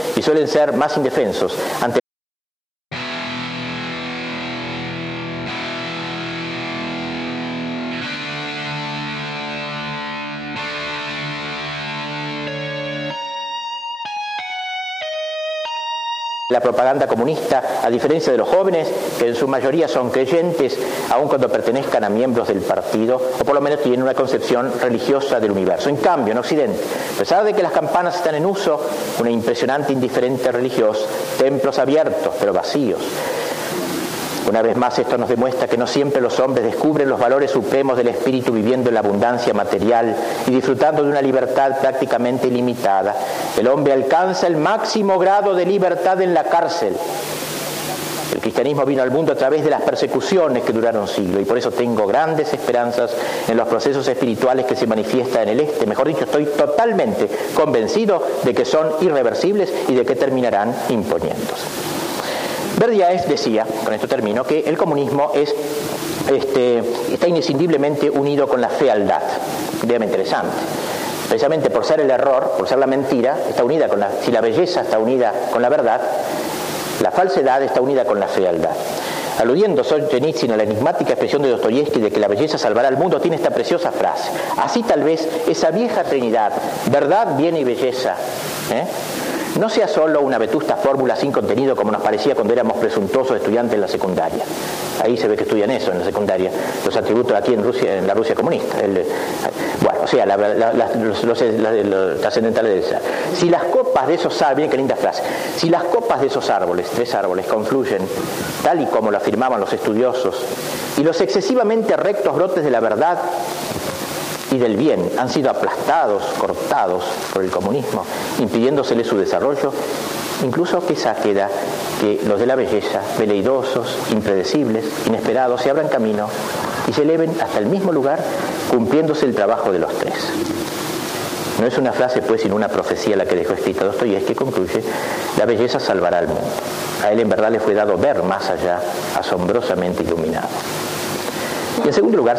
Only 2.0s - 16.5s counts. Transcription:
2.92 E2 B2
2.96 E3
5.46 E2 B2 E3
8.02 D3 A3 D4
10.56 D3 A3 D4
12.48 C#5
13.10 A#5
14.06 G#5
14.39 F#5
15.02 D#5
15.65 A#5

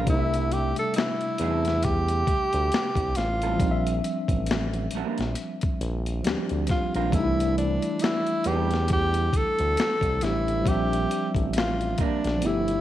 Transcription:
0.03 C2 C3 G3, kick, closed hi-hat
0.08 A3 D4 E4
0.13 D#4
0.19 E5
0.34 closed hi-hat
0.52 G4, closed hi-hat
0.76 A4, closed hi-hat
0.94 E4, muted clean electric guitar stroke, closed hi-hat
0.98 snare
1.21 closed hi-hat
1.38 E2 G3 C4 E4 A4, closed hi-hat
1.65 snare, closed hi-hat
1.83 G4, kick, closed hi-hat
2.08 closed hi-hat
2.27 D2, kick, closed hi-hat
2.53 D2, closed hi-hat
2.72 snare, closed hi-hat
2.95 C2, kick, closed hi-hat
3.15 A1 F4, snare, closed hi-hat
3.42 G3 C4 E4 A4, closed hi-hat
3.56 F3 G3
3.60 A#1 C4 D4, kick, closed hi-hat
3.65 D#4
3.71 E5
3.87 closed hi-hat
4.04 closed hi-hat
4.28 A1, kick, closed hi-hat
4.46 closed hi-hat
4.51 muted clean electric guitar stroke, snare
4.74 closed hi-hat
4.91 A#1, closed hi-hat
4.95 A#3 D4 G4 A#4
5.18 A#1, snare, closed hi-hat
5.35 closed hi-hat
5.61 kick, closed hi-hat
5.81 A#1, closed hi-hat
6.06 closed hi-hat
6.22 D2 F3 G3 C4 D4, closed hi-hat
6.27 G4, snare
6.49 D2, closed hi-hat
6.67 F4, kick, snare, closed hi-hat
6.95 A#1 A#3 D4 F4 G4 A#4, closed hi-hat
7.08 E3 G3
7.12 C2 A3 D4 E4, kick, closed hi-hat
7.17 D#4
7.23 E4
7.40 closed hi-hat
7.58 D4, closed hi-hat
7.82 closed hi-hat
7.99 E4, muted clean electric guitar stroke, closed hi-hat
8.04 snare
8.27 closed hi-hat
8.44 E2 G3 C4 E4 G4 A4, closed hi-hat
8.71 snare, closed hi-hat
8.88 kick, closed hi-hat
8.92 G4
9.14 closed hi-hat
9.33 D2 A4, kick, closed hi-hat
9.59 D2, closed hi-hat
9.77 snare, closed hi-hat
10.01 C2, kick, closed hi-hat
10.20 A1 E3 G3 A3 D4 E4, closed hi-hat
10.24 G4, snare
10.48 closed hi-hat
10.61 F3 G3
10.66 A#1 C4 D4 G4, kick, closed hi-hat
10.71 E5
10.93 closed hi-hat
11.11 closed hi-hat
11.35 A1, kick, closed hi-hat
11.53 muted clean electric guitar stroke, closed hi-hat
11.58 F4, snare
11.81 closed hi-hat
11.98 A#1 A#3 D4 G4 A#4, kick, closed hi-hat
12.02 D4
12.24 A#1, snare, closed hi-hat
12.37 F3 A3
12.42 G1 B3 E4, closed hi-hat
12.46 E4 G4
12.68 closed hi-hat

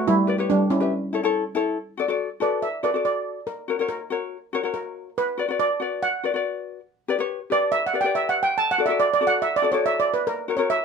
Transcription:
0.08 G3 E4
0.27 G4 B4 D5
0.38 G4 B4 C#5
0.50 G3 D4
0.70 C#4 E4
0.80 G4 B4 E5
1.13 E4 A4 C#5
1.23 E4 A4 C#5
1.55 E4 A4 C#5
1.97 F#4 A4 D5
2.08 F#4 A4 D5
2.40 F#4 A4 B4 D5
2.62 E5
2.83 F#4 A4 B4 D5
2.94 F#4 A4 D5
3.05 D5
3.47 A#4
3.68 F#4 A#4 C#5
3.79 F#4 A#4 C#5
3.89 A#4
4.10 F#4 A#4 C#5
4.53 F#4 A#4 C#5
4.63 F#4 A#4 C#5
4.74 A#4
5.18 B4
5.38 F#4 B4 D5
5.48 F#4 B4 D5
5.60 D5
5.80 F#4 B4 D5
6.03 F#5
6.24 F#4 B4 D5
6.34 F#4 B4 D5
7.08 G4 B4 D5
7.19 G4 B4 C#5
7.50 G4 B4 D5
7.72 E5
7.86 F#5
7.93 G4 B4 D5
8.01 G4 G5
8.05 B4 D5
8.15 E5
8.29 F#5
8.43 G5
8.58 A5
8.71 F#5
8.78 F#4 A4 D5
8.86 F#4 A4 E5
8.90 D5
9.00 D5
9.14 D5
9.21 F#4 A4 D5
9.27 F#5
9.42 E5
9.56 D5
9.62 F#4 A4 D5
9.72 F#4 A4 C#5 D5
9.86 E5
10.00 D5
10.14 B4
10.27 A#4
10.48 F#4 A#4 C#5
10.57 F#4 A#4 C#5
10.70 E5

